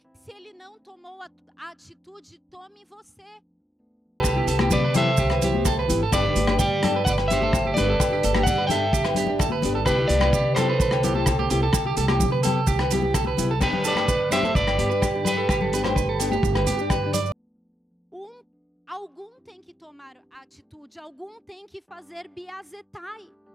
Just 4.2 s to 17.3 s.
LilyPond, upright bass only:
\new Staff \with { instrumentName = "Upright bass" } { \clef bass \time 4/4 \key g \major \tempo 4 = 128 c,8 c,8 c4 c,4. aes,,8 | g,,8 g,,8 g,4 g,,4. g,,8 | g,,8 g,,8 g,4 g,,4. g,,8 | c,8 c,8 c4 c,4. c,8 |
c,8 c,8 c4 c,4. c,8 | g,,2 g,,8 g,4. | g,,2 g,,8 g,4. | }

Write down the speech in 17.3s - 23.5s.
Um, algum tem que tomar a atitude, algum tem que fazer biazetai,